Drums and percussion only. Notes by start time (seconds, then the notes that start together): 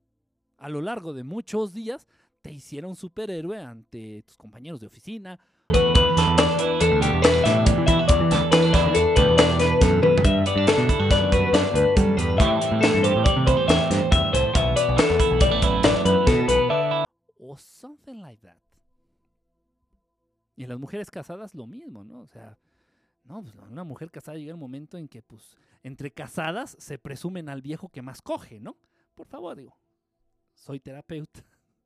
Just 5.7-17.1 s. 5.74 kick, closed hi-hat
5.95 kick, closed hi-hat
6.17 snare, closed hi-hat
6.38 snare, closed hi-hat
6.59 closed hi-hat
6.81 closed hi-hat
7.02 closed hi-hat
7.24 snare, closed hi-hat
7.45 snare, closed hi-hat
7.66 kick, closed hi-hat
7.88 kick, closed hi-hat
8.09 kick, closed hi-hat
8.31 snare, closed hi-hat
8.52 snare, closed hi-hat
8.74 kick, snare, closed hi-hat
8.95 closed hi-hat
9.16 kick, closed hi-hat
9.38 snare, closed hi-hat
9.59 snare, closed hi-hat
9.81 kick, snare, closed hi-hat
10.03 high tom
10.18 floor tom
10.25 kick, closed hi-hat
10.46 closed hi-hat
10.67 snare, closed hi-hat
10.89 kick, closed hi-hat
11.11 kick, snare, closed hi-hat
11.32 kick, closed hi-hat
11.54 snare, closed hi-hat
11.75 closed hi-hat
11.97 kick, closed hi-hat
12.19 closed hi-hat
12.40 kick, closed hi-hat
12.61 closed hi-hat
12.83 snare, closed hi-hat
13.04 closed hi-hat
13.26 kick, closed hi-hat
13.47 kick, closed hi-hat
13.69 snare, closed hi-hat
13.91 snare, closed hi-hat
14.12 kick, closed hi-hat
14.35 closed hi-hat
14.55 kick, closed hi-hat
14.77 closed hi-hat
14.98 snare, closed hi-hat
15.20 kick, closed hi-hat
15.41 kick, closed hi-hat
15.62 kick, closed hi-hat
15.83 snare, closed hi-hat
16.06 closed hi-hat
16.27 kick, snare, closed hi-hat
16.49 closed hi-hat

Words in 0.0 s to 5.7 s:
a lo largo de muchos días te hiciera un superhéroe ante tus compañeros de oficina